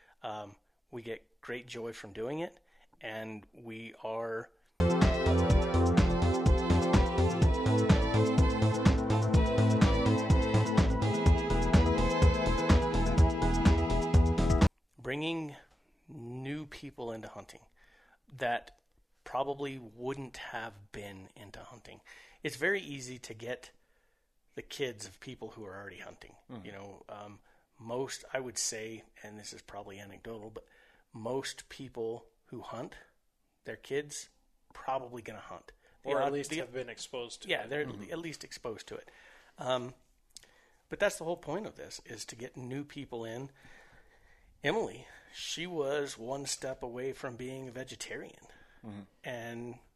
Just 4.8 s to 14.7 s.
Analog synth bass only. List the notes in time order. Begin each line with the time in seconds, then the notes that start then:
5.02 F1
5.26 F2
5.50 F1
5.74 F2
5.98 F1
6.22 F2
6.46 F1
6.70 F2
6.94 F1
7.18 F2
7.42 A1
7.66 A2
7.90 A1
8.14 A2
8.38 A1
8.62 A2
8.86 A1
9.10 A2
9.34 A1
9.58 A2
9.82 A1
10.06 A2
10.30 A1
10.54 A2
10.78 A1
11.02 A2
11.26 E2
11.50 E1
11.74 E2
11.98 E1
12.22 E2
12.46 E1
12.70 E2
12.94 E1
13.18 E2
13.42 E1
13.66 E2
13.90 E1
14.14 E2
14.38 E1
14.62 E2